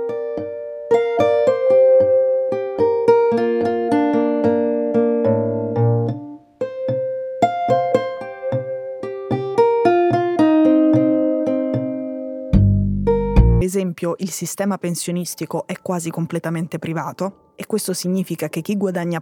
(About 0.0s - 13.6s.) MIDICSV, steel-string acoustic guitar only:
0, 0, Header, 1, 2, 480
1, 0, Start_track
1, 0, Key_signature, -2, "minor"
1, 0, Tempo, 810811
1, 1663, Time_signature, 4, 2, 24, 8
1, 8058, End_track
2, 0, Start_track
2, 0, Title_t, "Steel-string acoustic guitar"
2, 0, Program_c, 0, 25
2, 0, Note_on_c, 0, 43, 80
2, 0, Note_on_c, 0, 70, 49
2, 54, Note_on_c, 0, 74, 51
2, 189, Note_off_c, 0, 43, 0
2, 221, Note_on_c, 0, 43, 67
2, 535, Note_off_c, 0, 70, 0
2, 537, Note_on_c, 0, 70, 48
2, 553, Note_off_c, 0, 74, 0
2, 556, Note_on_c, 0, 77, 90
2, 666, Note_off_c, 0, 43, 0
2, 703, Note_on_c, 0, 43, 75
2, 708, Note_off_c, 0, 77, 0
2, 711, Note_on_c, 0, 74, 92
2, 866, Note_off_c, 0, 74, 0
2, 868, Note_off_c, 0, 70, 0
2, 870, Note_on_c, 0, 72, 95
2, 1007, Note_on_c, 0, 67, 46
2, 1147, Note_off_c, 0, 43, 0
2, 1185, Note_on_c, 0, 43, 71
2, 1489, Note_off_c, 0, 67, 0
2, 1491, Note_on_c, 0, 67, 47
2, 1628, Note_off_c, 0, 43, 0
2, 1648, Note_on_c, 0, 43, 75
2, 1656, Note_on_c, 0, 70, 52
2, 1815, Note_off_c, 0, 70, 0
2, 1822, Note_on_c, 0, 70, 85
2, 1827, Note_off_c, 0, 72, 0
2, 1960, Note_off_c, 0, 67, 0
2, 1962, Note_on_c, 0, 58, 48
2, 1983, Note_off_c, 0, 70, 0
2, 1997, Note_on_c, 0, 65, 86
2, 2100, Note_off_c, 0, 43, 0
2, 2135, Note_on_c, 0, 43, 72
2, 2150, Note_off_c, 0, 65, 0
2, 2161, Note_on_c, 0, 65, 83
2, 2312, Note_off_c, 0, 65, 0
2, 2318, Note_on_c, 0, 62, 84
2, 2440, Note_off_c, 0, 58, 0
2, 2447, Note_on_c, 0, 58, 51
2, 2583, Note_off_c, 0, 43, 0
2, 2622, Note_off_c, 0, 58, 0
2, 2626, Note_on_c, 0, 43, 76
2, 2629, Note_on_c, 0, 58, 52
2, 2919, Note_off_c, 0, 58, 0
2, 2926, Note_on_c, 0, 58, 45
2, 3069, Note_off_c, 0, 43, 0
2, 3104, Note_on_c, 0, 45, 61
2, 3404, Note_off_c, 0, 45, 0
2, 3408, Note_on_c, 0, 46, 63
2, 3585, Note_off_c, 0, 58, 0
2, 3586, Note_off_c, 0, 46, 0
2, 3602, Note_on_c, 0, 48, 75
2, 3751, Note_off_c, 0, 62, 0
2, 3913, Note_on_c, 0, 72, 50
2, 4037, Note_off_c, 0, 48, 0
2, 4075, Note_on_c, 0, 48, 69
2, 4394, Note_on_c, 0, 77, 103
2, 4514, Note_off_c, 0, 48, 0
2, 4549, Note_off_c, 0, 77, 0
2, 4549, Note_on_c, 0, 48, 77
2, 4555, Note_off_c, 0, 72, 0
2, 4557, Note_on_c, 0, 72, 87
2, 4696, Note_off_c, 0, 72, 0
2, 4703, Note_on_c, 0, 72, 92
2, 4860, Note_on_c, 0, 67, 47
2, 4991, Note_off_c, 0, 48, 0
2, 5044, Note_on_c, 0, 48, 74
2, 5343, Note_off_c, 0, 67, 0
2, 5345, Note_on_c, 0, 67, 50
2, 5478, Note_off_c, 0, 48, 0
2, 5509, Note_on_c, 0, 48, 79
2, 5517, Note_off_c, 0, 67, 0
2, 5517, Note_on_c, 0, 67, 53
2, 5664, Note_off_c, 0, 72, 0
2, 5667, Note_off_c, 0, 67, 0
2, 5669, Note_on_c, 0, 70, 91
2, 5827, Note_off_c, 0, 70, 0
2, 5831, Note_on_c, 0, 65, 89
2, 5951, Note_off_c, 0, 48, 0
2, 5981, Note_on_c, 0, 48, 68
2, 5988, Note_off_c, 0, 65, 0
2, 5997, Note_on_c, 0, 65, 79
2, 6147, Note_off_c, 0, 65, 0
2, 6150, Note_on_c, 0, 63, 93
2, 6303, Note_on_c, 0, 60, 50
2, 6427, Note_off_c, 0, 48, 0
2, 6472, Note_on_c, 0, 48, 78
2, 6474, Note_off_c, 0, 60, 0
2, 6485, Note_on_c, 0, 60, 50
2, 6775, Note_off_c, 0, 60, 0
2, 6787, Note_on_c, 0, 60, 49
2, 6912, Note_off_c, 0, 48, 0
2, 6948, Note_on_c, 0, 48, 77
2, 7390, Note_off_c, 0, 48, 0
2, 7414, Note_off_c, 0, 60, 0
2, 7425, Note_on_c, 0, 43, 73
2, 7587, Note_off_c, 0, 63, 0
2, 7736, Note_on_c, 0, 70, 52
2, 7869, Note_off_c, 0, 43, 0
2, 7915, Note_on_c, 0, 43, 73
2, 8058, Note_off_c, 0, 43, 0
2, 8058, Note_off_c, 0, 70, 0
2, 8058, End_track
0, 0, End_of_file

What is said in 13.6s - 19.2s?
esempio, il sistema pensionistico è quasi completamente privato e questo significa che chi guadagna